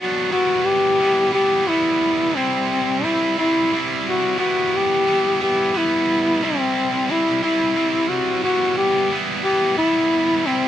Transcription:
0.00 0.31 F#3 medium
0.00 0.31 B3 medium
0.00 0.32 D4 medium
0.00 0.31 F#4 medium
0.31 1.00 G3 medium
0.31 1.00 B3 loud
0.31 1.01 E4 medium
0.31 0.67 F#4 loud
0.66 1.33 G4 loud
1.00 1.32 G3 medium
1.00 1.33 B3 medium
1.00 1.33 E4 loud
1.33 1.67 G3 medium
1.33 1.68 B3 loud
1.33 1.68 E4 medium
1.33 1.70 G4 loud
1.68 2.36 G3 medium
1.68 2.36 B3 medium
1.68 2.37 E4 medium
1.68 2.38 E4 loud
2.36 3.04 G3 loud
2.36 3.03 C4 loud
2.36 3.06 C4 medium
2.36 3.04 E4 loud
3.04 3.38 G3 medium
3.04 3.37 C4 medium
3.04 3.37 E4 loud
3.04 3.39 E4 loud
3.38 3.72 G3 loud
3.38 3.72 C4 medium
3.38 3.76 E4 loud
3.38 3.74 E4 medium
3.73 4.38 G3 medium
3.73 4.38 C4 medium
3.73 4.39 E4 medium
4.07 4.37 F#4 loud
4.38 5.07 G3 medium
4.38 5.07 B3 loud
4.38 5.08 E4 loud
4.38 4.77 F#4 loud
4.76 5.42 G4 loud
5.07 5.41 G3 medium
5.07 5.40 B3 medium
5.07 5.41 E4 loud
5.41 5.73 G3 medium
5.41 5.74 B3 loud
5.41 5.75 E4 loud
5.41 5.78 G4 loud
5.74 6.42 G3 medium
5.74 6.43 B3 medium
5.74 6.43 E4 loud
5.74 6.46 E4 loud
6.42 7.09 G3 loud
6.42 7.09 C4 loud
6.42 7.13 C4 medium
6.42 7.10 E4 loud
7.09 7.43 G3 medium
7.09 7.43 C4 medium
7.09 7.43 E4 medium
7.09 7.42 E4 loud
7.43 7.76 G3 loud
7.43 7.75 C4 medium
7.43 8.10 E4 medium
7.43 7.77 E4 loud
7.76 8.44 G3 medium
7.76 8.42 C4 medium
7.76 8.45 E4 medium
8.09 8.43 F#4 medium
8.43 9.11 G3 loud
8.43 9.12 B3 loud
8.43 9.12 E4 loud
8.43 8.75 F#4 loud
8.78 9.15 G4 loud
9.11 9.44 G3 medium
9.11 9.45 B3 medium
9.11 9.45 E4 medium
9.44 9.78 G3 loud
9.44 9.78 B3 loud
9.44 9.79 E4 loud
9.44 9.76 G4 loud
9.78 10.45 G3 medium
9.78 10.45 B3 medium
9.78 10.48 E4 loud
9.78 10.46 E4 loud
10.45 10.67 G3 medium
10.45 10.67 C4 loud
10.45 10.67 C4 medium
10.45 10.67 E4 loud

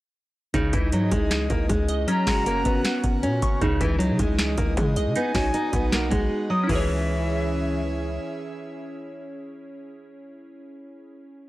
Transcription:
0.54 0.72 C#2 loud
0.54 0.71 C#3 loud
0.54 2.06 E3 medium
0.54 5.12 C#4 medium
0.54 1.50 D#4 loud
0.54 2.06 G#4 medium
0.54 2.06 D#5 medium
0.54 kick loud
0.54 closed hi-hat medium
0.73 0.94 C#2 loud
0.73 0.91 E3 medium
0.73 1.69 E4 medium
0.73 kick loud
0.73 closed hi-hat medium
0.92 1.11 G#2 loud
0.92 1.10 F#3 medium
0.92 closed hi-hat medium
1.11 1.49 C#2 loud
1.11 1.48 G#3 medium
1.11 kick medium
1.11 closed hi-hat medium
1.31 finger snap loud
1.31 snare loud
1.31 closed hi-hat medium
1.50 1.69 C#2 loud
1.50 1.68 A#3 medium
1.50 kick medium
1.50 closed hi-hat medium
1.69 2.06 C#2 loud
1.69 2.05 G#3 medium
1.69 kick medium
1.69 closed hi-hat medium
1.89 2.08 D#5 medium
1.89 closed hi-hat medium
2.07 2.25 F#3 medium
2.07 3.04 C#4 loud
2.07 3.60 F#4 medium
2.07 3.60 A#4 medium
2.07 3.60 F#5 medium
2.07 2.81 A#5 loud
2.07 closed hi-hat medium
2.27 2.64 F#1 loud
2.27 2.44 G#3 medium
2.27 3.23 F#4 medium
2.27 finger snap medium
2.27 kick medium
2.27 snare loud
2.27 open hi-hat medium
2.46 2.64 A#3 medium
2.46 closed hi-hat medium
2.65 2.84 F#1 loud
2.65 3.20 B3 medium
2.65 kick medium
2.65 closed hi-hat medium
2.85 3.21 F#5 medium
2.85 finger snap loud
2.85 snare loud
2.85 closed hi-hat medium
3.04 3.25 F#1 loud
3.04 kick loud
3.04 closed hi-hat medium
3.23 3.41 A#2 loud
3.23 3.59 C#4 medium
3.23 closed hi-hat medium
3.42 3.61 F#1 loud
3.42 3.62 C#6 medium
3.42 kick loud
3.42 closed hi-hat medium
3.61 3.80 C#2 loud
3.61 3.79 C#3 loud
3.61 5.14 E3 medium
3.61 4.58 D#4 loud
3.61 5.14 G#4 medium
3.61 6.66 D#5 medium
3.61 kick loud
3.61 closed hi-hat medium
3.81 4.12 C#2 loud
3.81 3.98 E3 medium
3.81 4.77 E4 medium
3.81 kick medium
3.81 closed hi-hat medium
3.99 4.17 F#3 medium
3.99 closed hi-hat medium
4.10 4.19 C#3 loud
4.19 4.56 C#2 loud
4.19 4.56 G#3 medium
4.19 kick medium
4.19 closed hi-hat medium
4.39 finger snap medium
4.39 snare loud
4.39 closed hi-hat medium
4.58 4.76 C#2 loud
4.58 4.75 A#3 medium
4.58 kick medium
4.58 closed hi-hat medium
4.77 4.98 C#3 loud
4.77 5.13 G#3 medium
4.77 kick medium
4.77 closed hi-hat medium
4.96 5.08 B1 loud
4.96 5.16 D#5 medium
4.96 closed hi-hat medium
5.06 5.15 C#3 loud
5.15 6.68 B3 medium
5.15 5.33 B3 loud
5.15 6.68 D#4 medium
5.15 6.12 D#4 medium
5.15 6.68 F#4 medium
5.15 5.88 G#5 loud
5.15 closed hi-hat medium
5.35 5.53 B1 loud
5.35 5.52 C#4 medium
5.35 6.31 F#4 medium
5.35 finger snap medium
5.35 kick medium
5.35 snare loud
5.35 open hi-hat medium
5.54 5.71 D#4 medium
5.54 closed hi-hat medium
5.73 6.10 B1 loud
5.73 5.91 B3 medium
5.73 kick loud
5.73 closed hi-hat medium
5.92 6.10 A#3 medium
5.92 6.28 F#5 medium
5.92 finger snap loud
5.92 snare loud
5.92 closed hi-hat medium
6.11 6.31 B1 loud
6.11 6.47 G#3 medium
6.11 kick medium
6.11 closed hi-hat medium
6.50 6.67 F#3 medium
6.50 6.69 D#6 medium
6.63 9.78 C#4 medium
6.63 9.82 E4 medium
6.69 8.19 C#2 loud
6.69 7.81 E3 medium
6.69 9.84 C#4 medium
6.69 9.84 E4 medium
6.69 9.84 G#4 medium
6.69 9.86 G#4 medium
6.69 9.84 E5 medium
6.69 7.81 E5 medium
6.69 kick loud
6.69 crash medium
6.75 9.90 C#5 loud

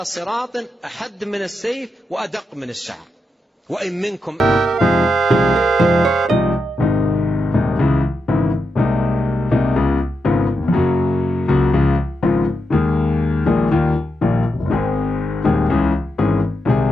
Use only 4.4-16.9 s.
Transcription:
4.40 4.52 G1 medium
4.40 4.52 G2 medium
4.40 4.52 C3 medium
4.40 4.52 G3 medium
4.40 4.52 A#3 medium
4.40 4.52 E4 medium
4.40 4.77 G4 medium
4.40 4.77 A#4 medium
4.40 4.65 E5 medium
4.40 4.65 G5 medium
4.67 4.73 E5 medium
4.78 5.02 F2 medium
4.78 5.01 C3 medium
4.78 5.02 F3 medium
4.78 5.02 G#3 medium
4.78 5.02 D#4 medium
4.78 6.26 G#4 medium
4.78 6.26 C5 medium
4.78 6.24 F5 medium
5.30 5.51 C2 medium
5.30 5.51 C3 medium
5.30 5.51 F3 medium
5.30 5.51 G#3 medium
5.30 5.51 D#4 medium
5.30 5.56 G#4 medium
5.56 5.81 A#4 medium
5.79 6.01 F2 medium
5.79 6.00 C3 medium
5.79 6.01 F3 medium
5.79 6.01 G#3 medium
5.79 6.01 D#4 medium
5.79 6.04 C5 medium
6.05 6.29 C#5 medium
6.29 6.51 C2 medium
6.29 6.51 C3 medium
6.29 6.51 F3 medium
6.29 6.51 G#3 medium
6.29 6.51 D#4 medium
6.29 6.76 D#5 medium
6.78 7.51 G#1 medium
6.78 7.51 G#2 medium
6.78 7.50 C3 medium
6.78 7.50 D#3 medium
6.78 7.51 G#3 medium
6.82 7.52 D#4 medium
7.54 7.75 D#1 medium
7.54 7.75 D#2 medium
7.54 7.75 C3 medium
7.54 7.75 D#3 medium
7.54 7.75 G#3 medium
7.54 7.75 D#4 medium
7.79 8.00 C#2 medium
7.79 8.00 C#3 medium
7.79 8.00 E3 medium
7.79 8.00 G#3 medium
7.79 8.00 E4 medium
8.28 8.49 G#1 medium
8.28 8.49 G#2 medium
8.28 8.49 C#3 medium
8.28 8.49 E3 medium
8.28 8.49 G#3 medium
8.28 8.50 E4 medium
8.76 9.48 C2 medium
8.76 9.48 C3 medium
8.76 9.47 G#3 medium
8.76 9.48 A#3 medium
8.76 9.49 D#4 medium
9.51 9.72 C2 medium
9.51 9.72 C3 medium
9.51 9.72 G#3 medium
9.51 9.72 A#3 medium
9.51 9.73 D#4 medium
9.76 9.97 C#2 medium
9.76 9.97 C#3 medium
9.76 9.97 G#3 medium
9.76 9.97 B3 medium
9.76 9.97 F4 medium
10.25 10.46 G#1 medium
10.25 10.46 G#2 medium
10.25 10.46 C#3 medium
10.25 10.46 G#3 medium
10.25 10.46 B3 medium
10.25 10.46 F4 medium
10.56 10.62 D#2 soft
10.62 10.69 E2 medium
10.68 10.75 F2 medium
10.73 11.45 F#2 medium
10.73 11.44 C#3 medium
10.73 11.45 F#3 medium
10.73 11.45 A#3 medium
10.77 11.46 F#4 medium
11.48 11.69 C#2 medium
11.48 11.69 C#3 medium
11.48 11.69 F#3 medium
11.48 11.69 A#3 medium
11.48 11.70 F#4 medium
11.73 11.94 C#2 medium
11.73 11.94 C#3 medium
11.73 11.94 F3 medium
11.73 11.94 G#3 medium
11.73 11.94 F4 medium
12.23 12.43 G#1 medium
12.23 12.43 G#2 medium
12.23 12.43 C#3 medium
12.23 12.43 F3 medium
12.23 12.43 G#3 medium
12.23 12.44 F4 medium
12.70 13.42 D#2 medium
12.70 12.72 D#3 medium
12.70 13.43 D#3 medium
12.70 13.42 G#3 medium
12.70 13.43 A#3 medium
12.74 13.44 G#4 medium
13.46 13.67 A#1 medium
13.46 13.67 A#2 medium
13.46 13.67 D#3 medium
13.46 13.67 G#3 medium
13.46 13.67 A#3 medium
13.46 13.67 G#4 medium
13.71 13.92 D#2 medium
13.71 13.92 D#3 medium
13.71 13.92 G3 medium
13.71 13.92 A#3 medium
13.71 13.92 F4 medium
14.21 14.42 A#1 medium
14.21 14.42 A#2 medium
14.21 14.42 D#3 medium
14.21 14.42 G3 medium
14.21 14.42 A#3 medium
14.21 14.42 F4 medium
14.53 14.58 F1 soft
14.59 14.65 F#1 medium
14.65 14.71 G1 medium
14.70 15.41 G#1 medium
14.70 15.41 G#2 medium
14.70 15.41 D#3 medium
14.70 15.41 G#3 medium
14.70 15.42 C4 medium
14.70 15.42 G#4 medium
15.44 15.66 D#1 medium
15.44 15.66 D#2 medium
15.44 15.65 D#3 medium
15.44 15.65 G#3 medium
15.44 15.66 C4 medium
15.44 15.66 G#4 medium
15.69 15.90 C#2 medium
15.69 15.90 C#3 medium
15.69 15.90 E3 medium
15.69 15.90 G#3 medium
15.69 15.90 C#4 medium
15.69 15.91 G#4 medium
16.18 16.39 G#1 medium
16.18 16.39 G#2 medium
16.18 16.39 E3 medium
16.18 16.39 G#3 medium
16.18 16.39 C#4 medium
16.18 16.39 G#4 medium
16.65 16.91 C2 medium
16.65 16.91 C3 medium
16.65 16.91 D#3 medium
16.65 16.91 G#3 medium
16.65 16.91 C4 medium
16.69 16.91 G#4 medium

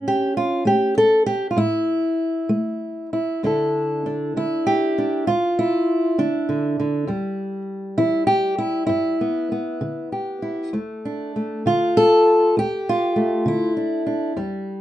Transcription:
0.00 0.30 A2 medium
0.00 1.53 C#4 medium
0.08 0.37 G4 medium
0.37 0.67 F4 medium
0.65 1.20 A3 medium
0.65 0.97 G4 medium
0.98 1.26 A4 loud
1.26 1.50 G4 medium
1.51 1.57 F4 medium
1.57 2.12 A2 medium
1.57 3.12 E4 medium
2.49 3.06 A3 medium
3.13 3.44 E4 soft
3.43 4.00 D2 medium
3.43 4.36 D3 soft
3.43 4.06 D4 soft
3.43 4.37 E4 soft
3.43 4.37 A4 soft
4.06 4.97 D4 soft
4.37 4.92 D3 medium
4.37 5.28 E4 medium
4.67 5.27 G4 loud
4.98 5.25 D4 soft
5.27 5.82 D2 medium
5.27 6.18 F4 medium
5.59 6.79 E4 medium
6.18 6.48 D3 medium
6.18 7.08 D4 medium
6.49 6.78 D3 soft
6.80 7.09 D3 soft
7.07 7.62 E2 medium
7.07 9.19 G3 soft
7.98 8.52 E3 medium
7.98 8.26 E4 medium
8.27 8.58 G4 loud
8.58 8.85 E4 medium
8.87 9.44 G2 medium
8.87 10.10 E4 medium
9.21 9.51 B3 soft
9.52 10.71 B3 soft
9.81 10.36 D3 medium
10.12 10.70 G4 soft
10.42 10.76 E4 soft
10.73 11.29 D2 medium
10.73 11.35 A3 soft
11.05 11.66 D4 soft
11.36 12.53 A3 soft
11.66 12.20 D3 medium
11.66 12.57 F4 medium
11.97 12.57 A4 loud
12.57 13.11 D2 medium
12.57 13.47 G4 loud
12.89 13.76 F4 medium
13.16 14.32 A3 soft
13.46 13.99 D3 medium
13.46 14.37 E4 medium
13.77 14.05 D4 soft
14.07 14.33 D4 soft
14.37 14.80 E2 medium
14.37 14.80 G3 medium

